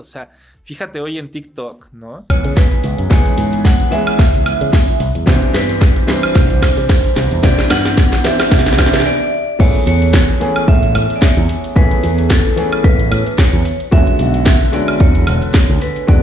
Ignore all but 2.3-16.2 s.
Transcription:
Already playing: grand piano E3 G#3 B3 C#4 G#4
2.30 vibraphone C#5, kick, open hi-hat, high woodblock
2.44 picked electric bass C#3, closed hi-hat
2.57 vibraphone B4, kick, snare, closed hi-hat
2.72 closed hi-hat
2.84 picked electric bass C#2, open hi-hat
2.98 picked electric bass F#2, closed hi-hat
3.10 picked electric bass C#2, grand piano E3 G#3 B3 C#4 G#4, vibraphone C#5, kick, snare, closed hi-hat
3.26 closed hi-hat
3.38 picked electric bass G#2, open hi-hat
3.53 closed hi-hat
3.65 vibraphone F#5, kick, snare, closed hi-hat
3.80 closed hi-hat
3.91 grand piano E3 G#3 B3 C#4 G#4, vibraphone E5, open hi-hat
4.07 closed hi-hat, high woodblock
4.19 picked electric bass C#2, kick, snare, closed hi-hat
4.34 closed hi-hat
4.46 open hi-hat, high woodblock
4.61 picked electric bass C#3, closed hi-hat
4.73 kick, snare, closed hi-hat
4.88 closed hi-hat
5.00 picked electric bass C2, open hi-hat
5.15 picked electric bass E2, closed hi-hat
5.26 picked electric bass C2, grand piano E3 B3 C4 D4 G4, kick, snare, closed hi-hat
5.42 closed hi-hat
5.54 picked electric bass G2, vibraphone B4, snare, open hi-hat
5.69 closed hi-hat
5.81 kick, snare, closed hi-hat
5.96 closed hi-hat
6.07 grand piano E3 G3 C4 D4 G4, vibraphone C5, snare, open hi-hat
6.23 closed hi-hat, high woodblock
6.35 picked electric bass C2, kick, snare, closed hi-hat
6.50 closed hi-hat
6.62 kick, snare, open hi-hat, high woodblock
6.77 picked electric bass C3, closed hi-hat
6.89 kick, snare, closed hi-hat
7.04 closed hi-hat
7.16 picked electric bass C2, snare, open hi-hat
7.31 picked electric bass E2, closed hi-hat
7.43 picked electric bass C2, grand piano E3 B3 C4 D4 G4, vibraphone D5, kick, snare, closed hi-hat
7.58 snare, closed hi-hat
7.70 picked electric bass G2, vibraphone F#5, snare, open hi-hat, high woodblock
7.85 snare, closed hi-hat
7.98 kick, snare, closed hi-hat
8.13 snare, closed hi-hat
8.24 grand piano E3 B3 C4 D4 G4, vibraphone E5, snare, open hi-hat
8.40 snare, closed hi-hat, high woodblock
8.52 picked electric bass C2, kick, snare, closed hi-hat
8.59 snare
8.66 snare, closed hi-hat
8.73 snare
8.78 grand piano E3 B3 C4 D4 G4, kick, snare, open hi-hat, high woodblock
8.86 snare
8.92 picked electric bass C3, grand piano E3 B3 C4 D4 G4, snare, closed hi-hat
9.00 snare
9.06 vibraphone D5
9.59 picked electric bass A1, grand piano E3 A3 B3 C#4 G#4, vibraphone C#5, kick, closed hi-hat, crash
9.75 closed hi-hat
9.87 picked electric bass E2, vibraphone C#5, open hi-hat
10.02 closed hi-hat
10.14 kick, snare, closed hi-hat
10.29 closed hi-hat
10.40 grand piano E3 A3 B3 C#4 G#4, open hi-hat
10.56 closed hi-hat, high woodblock
10.68 picked electric bass A1, vibraphone E5, kick, closed hi-hat
10.83 closed hi-hat
10.95 picked electric bass A2, open hi-hat, high woodblock
11.10 closed hi-hat
11.16 vibraphone D5
11.22 vibraphone C#5, kick, snare, closed hi-hat
11.37 picked electric bass E2, closed hi-hat
11.49 open hi-hat
11.64 closed hi-hat
11.76 picked electric bass A1, grand piano E3 A3 B3 C#4 G#4, vibraphone B4, kick, closed hi-hat
11.91 closed hi-hat
12.03 picked electric bass E2, open hi-hat
12.18 closed hi-hat
12.30 vibraphone A4, kick, snare, closed hi-hat
12.45 closed hi-hat
12.56 grand piano E3 A3 B3 C#4 G#4, open hi-hat
12.72 closed hi-hat, high woodblock
12.84 picked electric bass A1, vibraphone B4, kick, closed hi-hat
13.00 closed hi-hat
13.11 picked electric bass A2, open hi-hat, high woodblock
13.27 closed hi-hat
13.38 vibraphone C#5, kick, snare, closed hi-hat
13.53 picked electric bass E2, closed hi-hat
13.65 open hi-hat
13.80 closed hi-hat
13.91 picked electric bass E2, grand piano D3 G#3 B3 C#4 F#4, vibraphone E5, kick, closed hi-hat
14.07 closed hi-hat
14.19 picked electric bass B1, open hi-hat
14.34 closed hi-hat
14.46 kick, snare, closed hi-hat
14.61 closed hi-hat
14.72 grand piano D3 G#3 B3 C#4 F#4, vibraphone D5, open hi-hat
14.88 closed hi-hat, high woodblock
15.00 picked electric bass E2, vibraphone C#5, kick, closed hi-hat
15.15 closed hi-hat
15.27 picked electric bass E1, open hi-hat, high woodblock
15.42 closed hi-hat
15.54 kick, snare, closed hi-hat
15.69 picked electric bass D2, closed hi-hat
15.81 vibraphone B4, open hi-hat
15.96 closed hi-hat
16.07 picked electric bass E2, grand piano C#3 D3 G#3 B3 F#4, vibraphone D5, kick, closed hi-hat

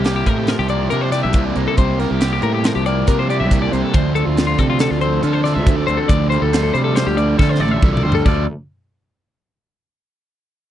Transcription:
Already playing: fingered electric bass C2, clean electric guitar C3 A#3 G4
0.04 overdriven electric guitar C3 G3 A#3 E4 G4, clean electric guitar G4, snare, closed hi-hat
0.16 clean electric guitar G4
0.26 fingered electric bass A2, clean electric guitar A#4, kick, closed hi-hat
0.38 clean electric guitar G4
0.47 clean electric guitar F3 A#4, snare, closed hi-hat
0.59 fingered electric bass C2, clean electric guitar G4
0.69 clean electric guitar A#3 D5, overdriven electric guitar A#3 E4 G4, closed hi-hat
0.90 fingered electric bass C3, overdriven electric guitar G3 A#3 E4 G4, clean electric guitar D4 A#4, closed hi-hat
1.02 clean electric guitar C5
1.11 overdriven electric guitar A#3 E4 G4, clean electric guitar G4 D5, snare, closed hi-hat
1.23 fingered electric bass C2, clean electric guitar E5
1.33 overdriven electric guitar C3 G3 A#3 E4 G4, clean electric guitar C3, kick, closed hi-hat
1.45 clean electric guitar D5
1.55 fingered electric bass C2, clean electric guitar A#3 C5, overdriven electric guitar A#3 E4 G4, closed hi-hat
1.68 clean electric guitar A4
1.77 fingered electric bass C2, clean electric guitar C3 C5, overdriven electric guitar C3 G3 A#3 E4 G4, kick, closed hi-hat
2.00 clean electric guitar A#3 A#4, overdriven electric guitar A#3 E4 G4, snare, closed hi-hat
2.11 fingered electric bass C2, clean electric guitar G4
2.21 overdriven electric guitar C3 G3 A#3 E4 G4, clean electric guitar G4, snare, closed hi-hat
2.33 clean electric guitar G4
2.42 fingered electric bass A2, clean electric guitar A#4, closed hi-hat
2.54 clean electric guitar G4
2.64 clean electric guitar F3 A#4, snare, closed hi-hat
2.75 fingered electric bass C2, clean electric guitar G4
2.86 clean electric guitar A#3 D5, overdriven electric guitar A#3 E4 G4, closed hi-hat
3.07 fingered electric bass C3, overdriven electric guitar G3 A#3 E4 G4, clean electric guitar D4 A#4, kick, closed hi-hat
3.19 clean electric guitar C5
3.29 overdriven electric guitar A#3 E4 G4, clean electric guitar G4 D5, closed hi-hat
3.40 fingered electric bass C2, clean electric guitar E5
3.51 clean electric guitar A#2, overdriven electric guitar C3 G3 A#3 E4 G4, kick, closed hi-hat
3.62 clean electric guitar D5
3.72 fingered electric bass C2, clean electric guitar C3 C5, overdriven electric guitar A#3 E4 G4, closed hi-hat
3.82 clean electric guitar A4
3.94 clean electric guitar D2 C5, fingered electric bass D2, overdriven electric guitar D3 F3 A3 D4, kick, closed hi-hat
4.15 overdriven electric guitar F3 A3 D4, clean electric guitar C4 A4, closed hi-hat
4.26 fingered electric bass D2, clean electric guitar F4
4.37 overdriven electric guitar D3 F3 A3 D4, snare, closed hi-hat
4.47 clean electric guitar F4
4.58 fingered electric bass C3, clean electric guitar C4 A4, kick, closed hi-hat
4.70 clean electric guitar F4
4.79 clean electric guitar D3 A4, snare, closed hi-hat
4.91 fingered electric bass D2, clean electric guitar F4
5.01 overdriven electric guitar F3 A3 D4, clean electric guitar C4 C5, closed hi-hat
5.22 overdriven electric guitar D3 F3 A3 D4, fingered electric bass D3, clean electric guitar F4 A4, closed hi-hat
5.33 clean electric guitar C5
5.44 overdriven electric guitar F3 A3 D4, clean electric guitar A4 D5, snare, closed hi-hat
5.54 fingered electric bass D2, clean electric guitar E5
5.65 clean electric guitar D2, overdriven electric guitar D3 F3 A3, kick, closed hi-hat
5.69 overdriven electric guitar D4
5.76 clean electric guitar D5
5.87 fingered electric bass D2, overdriven electric guitar F3 A3 D4, clean electric guitar C4 C5, closed hi-hat
5.97 clean electric guitar A4
6.08 fingered electric bass D2, clean electric guitar D2 D5, overdriven electric guitar D3 F3 A3 D4, kick, closed hi-hat
6.30 overdriven electric guitar F3 A3 D4, clean electric guitar G3 C5, closed hi-hat
6.42 fingered electric bass D2, clean electric guitar A4
6.53 overdriven electric guitar D3 F3 A3 D4, clean electric guitar C5, snare, closed hi-hat
6.63 clean electric guitar A4
6.74 fingered electric bass C3, clean electric guitar G3 C5, closed hi-hat
6.84 clean electric guitar A4
6.94 clean electric guitar D3 C5, snare, closed hi-hat
7.07 fingered electric bass D2, clean electric guitar G4
7.17 overdriven electric guitar F3 A3 D4, clean electric guitar G3 D5, closed hi-hat
7.39 overdriven electric guitar D3 F3 A3 D4, fingered electric bass D3, clean electric guitar F4 A4, kick, snare
7.49 clean electric guitar C5
7.55 snare
7.60 fingered electric bass A1, overdriven electric guitar F3 A3 D4, clean electric guitar A4 D5
7.68 clean electric guitar E5, high tom
7.82 fingered electric bass C2, clean electric guitar D2, overdriven electric guitar D3 F3 A3 D4, kick, mid tom
7.93 clean electric guitar D5
7.97 mid tom
8.03 fingered electric bass D2, clean electric guitar G3 C5, overdriven electric guitar A3 D4
8.08 overdriven electric guitar F3
8.12 clean electric guitar A4, floor tom
8.25 fingered electric bass D2, clean electric guitar D2 D3 G3 F4 A4 D5, overdriven electric guitar D3 F3 A3 D4, kick, crash

